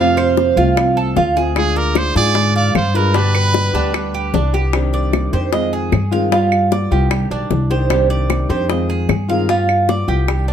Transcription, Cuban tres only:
Already playing: F4
0.17 C5
0.57 F4
0.97 A4
1.17 F4
1.37 G#4
1.76 D5
2.16 G#4
2.56 F5
2.95 B4
3.15 D4
3.35 B4
3.75 D4
4.14 G4
4.34 D4
4.54 G4
4.94 D5
5.33 C5
5.53 D#5
5.73 G#4
6.12 F5
6.32 F4
6.72 D5
6.92 G4
7.31 D4
7.71 C5
8.10 D5
8.50 C5
8.70 D#5
8.90 G#4
9.29 F5
9.49 F4
9.89 D5
10.08 G4
10.48 D4

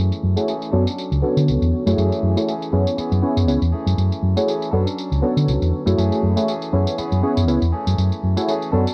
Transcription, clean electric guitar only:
Already playing: E3 A3 C#4 G#4
0.47 E3 A3 C#4 G#4
0.71 C#4 D4 A4
0.76 F#3
1.97 E3 A3 C#4 G#4
2.47 E3 A3 C#4 G#4
2.97 E3 B3 C#4 G#4
3.72 E3 A3 C#4 G#4
4.47 E3 A3 C#4 G#4
4.71 C#4 D4 A4
4.76 F#3
5.97 E3 A3 C#4 G#4
6.47 E3 A3 C#4 G#4
6.97 E3 B3 C#4 G#4
7.72 E3 A3 C#4 G#4
8.47 E3 A3 C#4 G#4
8.72 C#4 D4 A4
8.76 F#3

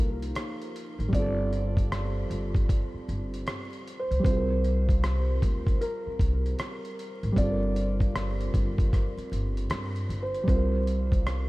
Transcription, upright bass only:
Already playing: C2
0.99 G#1
1.13 G1
2.30 G1
2.94 muted upright bass stroke
3.08 G1
4.11 C#2
4.25 C2
5.42 D2
6.06 muted upright bass stroke
6.19 C2
7.23 G#1
7.37 G1
8.54 G1
9.17 muted upright bass stroke
9.32 G1
9.70 G2
10.09 G1
10.48 C2

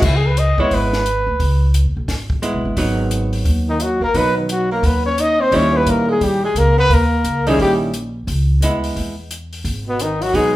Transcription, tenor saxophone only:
3.68 D#3
3.80 F#3
4.01 A#3
4.15 B3
4.36 D#3
4.49 F#3
4.71 A#3
4.85 B3
5.06 C#4
5.19 D#4
5.40 C4
5.52 C#4
5.74 B3
5.88 A#3
6.08 G#3
6.22 G3
6.43 G#3
6.57 A#3
6.78 B3
6.91 A#3
7.47 G#3
7.61 G3
9.87 B2
10.01 D#3
10.22 F#3
10.35 G#3

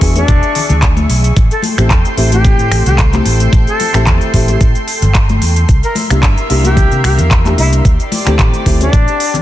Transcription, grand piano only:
0.01 B3 D4 F#4 G#4
0.16 B3 D4 F#4 G#4
1.78 A3 C4 E4 G4
2.17 A3 C4 E4 G4
2.31 A3 C4 E4 G4
3.12 A3 C4 E4 G4
3.94 A3 C4 E4 G4
4.34 A3 C4 E4 G4
4.48 A3 C4 E4 G4
6.10 A#3 D4 E4 G4
6.50 A#3 D4 E4 G4
6.64 A#3 D4 E4 G4
7.45 A#3 D4 E4 G4
8.26 A3 C4 E4 G4
8.66 A3 C4 E4 G4
8.80 A3 C4 E4 G4

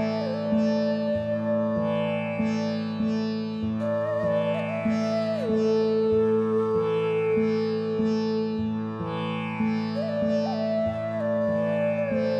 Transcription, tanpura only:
Already playing: A2 E3 A3
0.52 A3
1.15 A2
1.76 E3
2.39 A3
2.99 A3
3.62 A2
4.22 E3
4.85 A3
5.49 A3
6.11 A2
6.74 E3
7.36 A3
7.98 A3
8.58 A2
8.99 E3
9.59 A3
10.22 A3
10.86 A2
11.47 E3
12.11 A3

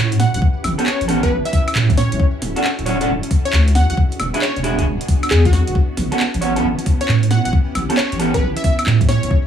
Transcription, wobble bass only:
Already playing: A2
0.34 G1
0.64 A1
1.01 A1
1.31 A1
1.75 A2
2.12 G1
2.42 D1
2.79 D1
3.09 D1
3.53 D2
3.90 A1
4.20 E1
4.57 E1
4.86 E1
5.31 E2
5.68 D1
5.97 A1
6.34 A1
6.64 A1
7.09 A2
7.45 G1
7.75 A1
8.12 A1
8.42 A1
8.86 A2
9.23 G1

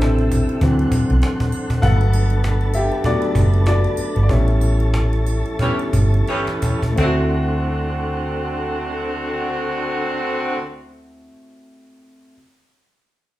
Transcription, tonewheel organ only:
Already playing: C3 G3 A3 E4
0.61 D3 C4 F#4
1.82 D3 B3 A4
4.29 E3 C#4
6.98 D3 A3 C4 F#4

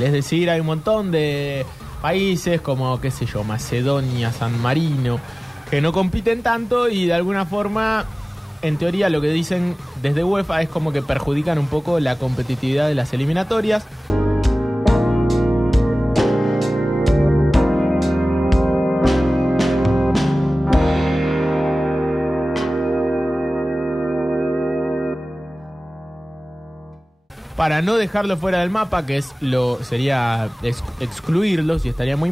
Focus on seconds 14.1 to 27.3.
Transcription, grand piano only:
Already playing: G#2 G#3 C4 D#4 G4 A#4
14.85 A#2 G#3 A#3 D4 F4 A#4
14.94 D#4
16.16 A#2 G#3 C4 D4 G4 A#4
17.54 D#3 G3 C4 D#4 F4 A#4
19.02 G3 C4 D#4 F4 G4
20.67 G3 C4
20.73 D#2 D#4 F4
20.80 A#4

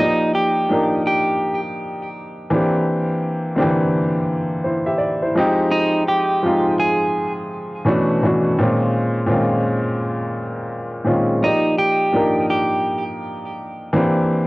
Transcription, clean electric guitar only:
0.00 D#4
0.35 G4
1.07 G4
5.71 D#4
6.08 G4
6.79 G#4
11.44 D#4
11.78 G4
12.50 G4

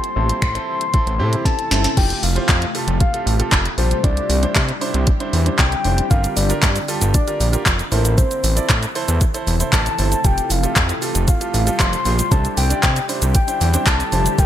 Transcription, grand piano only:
0.16 C4 E4 A4
0.55 C4 E4 A4
0.94 C4 E4 A4
1.19 C4 E4 G4
1.71 C4 E4 A4
1.97 F4 G4 A4
2.36 F4 G4 C5
2.75 F4 G4 A4
3.13 F4 G4 A4
3.39 F4 G4 A4
3.78 F4 G4 A4
4.03 D4 E4 C5
4.43 D4 E4 C5
4.81 D4 E4 C5
5.20 D4 E4 C5
5.46 D4 E4 C5
5.85 D4 E4 C5
6.10 F4 G4 A#4
6.50 F4 G4 A#4
6.88 F4 G4 A4
7.27 F4 G4 A#4
7.52 F4 G4 A#4
7.91 E4 A4 C5
8.56 E4 A4 D5
8.95 E4 A4 C5
9.34 E4 A4 C5
9.60 E4 A4 C5
9.99 E4 A4 C5
10.24 F4 G4 A4
10.63 F4 G4 A4
11.02 F4 G4 A4
11.41 F4 G4 A4
11.66 F4 G4 A4
12.05 F4 G4 C5
12.31 D4 E4 C5
12.70 D4 E4 D5
13.08 D4 E4 C5
13.47 D4 E4 C5
13.73 D4 E4 C5
14.12 D4 E4 C5
14.38 F4 G4 A#4

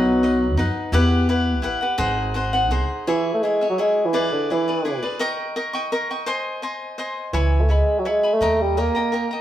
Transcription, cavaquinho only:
Already playing: D#4 B4 D#5 F#5
0.23 D#4 B4 D#5 F#5
0.57 D#4 B4 D#5 F#5
0.93 E4 G4 B4 F#5
1.29 E4 G4 B4 F#5
1.62 E4 G4 B4 F#5
1.81 G4 B4 F#5
1.98 D#4 G#4 C5 F#5
2.34 D#4 G#4 C5 F#5
2.53 G#4 C5 F#5
2.71 D#4 G#4 C5 F#5
3.07 E4 G#4 C#5 E5
3.43 E4 G#4 C#5 E5
3.61 G#4 C#5 E5
3.78 E4 G#4 C#5 E5
4.13 E4 G#4 B4 D5
4.50 E4 G#4 B4 D5
4.68 G#4 B4 D5
4.85 E4 G#4 B4 D5
5.03 G#4 B4 D5
5.19 A#4 D#5 G5 C#6
5.56 A#4 D#5 G5 C#6
5.73 D#5 G5 C#6
5.92 A#4 D#5 G5 C#6
6.11 D#5 G5 C#6
6.26 C5 D#5 G#5 C6
6.62 C5 D#5 G#5 C6
6.98 C5 D#5 G#5 C6
7.33 C#5 E5 G#5 B5
7.69 C#5 E5 G#5 B5
8.05 C#5 E5 G#5 B5
8.23 E5 G#5 B5
8.41 A#4 D#5 G5 A#5
8.77 A#4 D#5 G5 A#5
8.95 D#5 G5 A#5
9.12 A#4 D#5 G5 A#5
9.31 D#5 G5 A#5

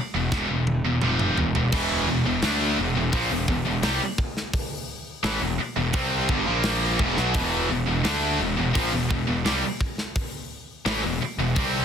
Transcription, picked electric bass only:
0.14 E1
0.32 E1
0.49 E1
0.84 E1
1.02 F1
1.37 E1
1.55 E1
1.72 E1
2.08 E1
2.25 E1
2.43 D2
2.78 E1
2.96 E1
3.13 A#1
3.31 E1
3.48 E1
3.65 E1
3.83 C2
5.24 A1
5.41 E1
5.60 muted picked electric bass stroke
5.77 E1
5.94 C2
6.29 G1
6.47 A#1
6.99 E1
7.17 B1
7.35 E1
7.70 E1
7.87 E1
8.05 D2
8.40 E1
8.58 E1
8.75 A#1
8.92 E1
9.10 E1
9.28 E1
9.45 C2
10.86 A1
11.04 E1
11.21 muted picked electric bass stroke
11.38 E1
11.56 C2

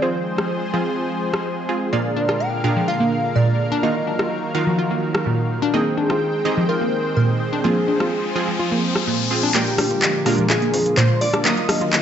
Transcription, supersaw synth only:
0.02 F3 C4 F4 G#4
0.74 F3 C4 F4 G#4
1.69 C4 F4 G#4
1.93 A#2 D4 F4 G#4 A#4 F5
2.64 A#2 D4 F4 G#4 A#4 F5
3.83 D#3 D#4 F4 F#4 A#4 F5
4.55 D#3 D#4 F4 F#4 A#4 F5
5.74 D#3 C4 D#4 G#4 D#5 G5
6.45 D#3 C4 D#4 G4 G#4 D#5
7.64 F3 C4 F4 G#4
8.36 F3 C4 F4 G#4
9.31 C4 F4 G#4
9.55 A#2 G#3 A#3 D4 F4 A#4
10.26 A#2 G#3 A#3 D4 F4 A#4
11.45 F#3 A#3 D#4 F4 A#4

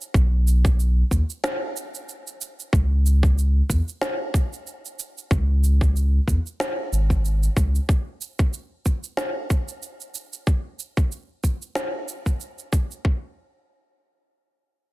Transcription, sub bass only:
0.14 B1
1.11 D#2
2.73 C#2
3.70 E2
5.31 C#2
6.28 E2
6.92 G#1
7.57 C#2

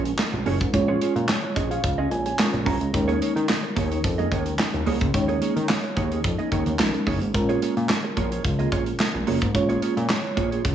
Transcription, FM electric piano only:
Already playing: G#3 C#4 F4 A#4
0.73 G#3 C#4 F4 C#5
1.56 D#5
1.71 F5
1.84 F5
2.11 G#5
2.26 G#5
2.39 G#3 C#4 F4 A#4 C#6
2.66 A#5
2.93 G#3 C#4 D#4 A#4
5.13 G#3 C#4 D#4 C#5
6.79 G#3 C#4 D#4 A#4
7.34 G#3 C4 F4 A#4
7.41 C#4
9.54 G#3 C#4 F4 C#5

